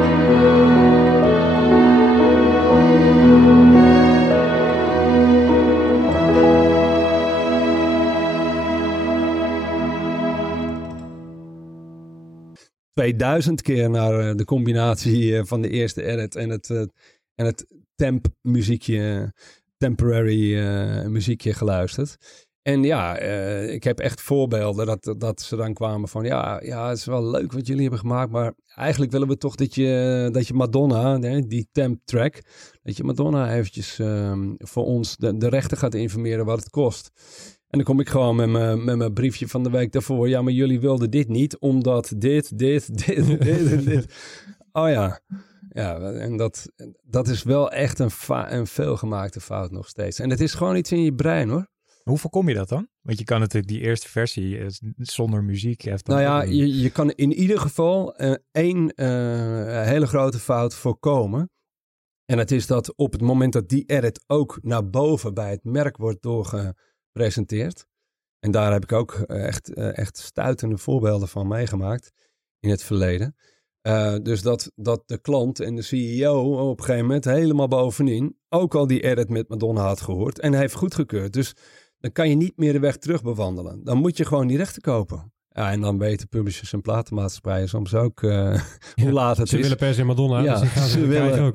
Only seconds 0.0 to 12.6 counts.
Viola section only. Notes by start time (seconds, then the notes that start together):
Already playing: B3 D#4
0.30 A3 F#4
0.77 B3 D#4
1.25 A3 F#4
1.72 B3 D#4
2.20 A3 F#4
2.70 B3 D#4
3.23 A3 F#4
3.77 B3 D#4
4.31 A3 F#4
4.88 B3 D#4
5.49 A3 F#4
6.06 G#3 E4